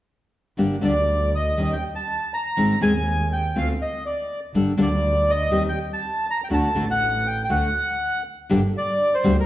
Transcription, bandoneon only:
0.84 D5
1.35 D#5
1.73 G5
1.95 A5
2.34 A#5
2.82 G#5
3.33 G5
3.58 F5
3.82 D#5
4.06 D5
4.82 D5
5.30 D#5
5.69 G5
5.93 A5
6.31 A#5
6.44 G5
6.54 A5
6.91 F#5
7.27 G5
7.44 G5
7.51 F#5
8.78 D5
9.14 C5
9.40 A#4

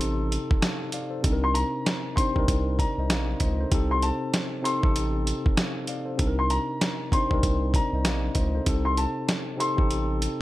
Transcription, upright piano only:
Already playing: C6
1.44 C6
1.54 A#5
2.16 C6
2.79 A#5
3.91 C6
4.03 A5
4.64 C6
6.39 C6
6.50 A#5
7.13 C6
7.76 A#5
8.85 C6
8.98 A5
9.60 C6

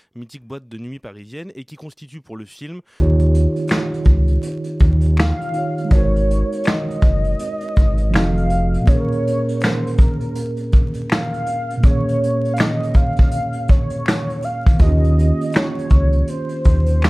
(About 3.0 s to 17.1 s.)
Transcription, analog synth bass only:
Already playing: D#2
4.06 C#2
4.81 D#2
5.92 G#1
7.03 F#1
7.77 G#1
8.14 F1
14.80 D#2
15.91 C#2
16.66 D#2

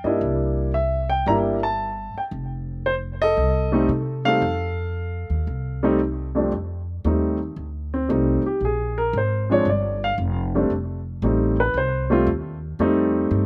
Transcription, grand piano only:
Already playing: F5
0.04 G3 A#3 D4 E4 D#5
0.74 E5
1.10 G5
1.26 G3 A#3 D4 E4 E5 A#5
1.63 A5
2.18 G5
2.86 C5
3.22 A4 D#5
3.72 G3 A3 C4 D#4
4.25 G3 A3 C4 D#4 A4 F5
5.83 G3 A3 C4 D#4
6.35 F2 G3 A3 C4 D4
7.05 G3 A3 C4 D#4
7.94 C4
8.09 G3 A3 C4 D#4
8.46 G4
8.65 G#4
8.98 A#4
9.18 C5
9.50 F3 G#3 C4 D4 C#5
9.69 D5
10.04 F5
10.55 G3 A3 C4 D4
11.23 G3 A3 C4 D#4
11.60 B4
11.77 C5
12.10 G3 A3 C4 F4
12.80 G3 A3 C4 D#4

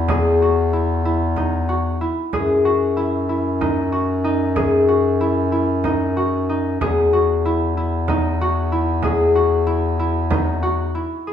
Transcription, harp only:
Already playing: E4 F#4
0.10 G#4
0.42 F#4
0.73 E4
1.05 E4
1.37 D#4
1.69 F#4
2.01 E4
2.33 G#4
2.65 F#4
2.97 E4
3.29 E4
3.61 D#4
3.92 F#4
4.24 D#4
4.56 G#4
4.88 F#4
5.21 E4
5.52 E4
5.85 D#4
6.17 F#4
6.49 D#4
6.81 G#4
7.13 F#4
7.45 E4
7.77 E4
8.09 D#4
8.41 F#4
8.72 E4
9.04 G#4
9.35 F#4
9.67 E4
9.99 E4
10.31 D#4
10.63 F#4
10.95 E4
11.27 G#4

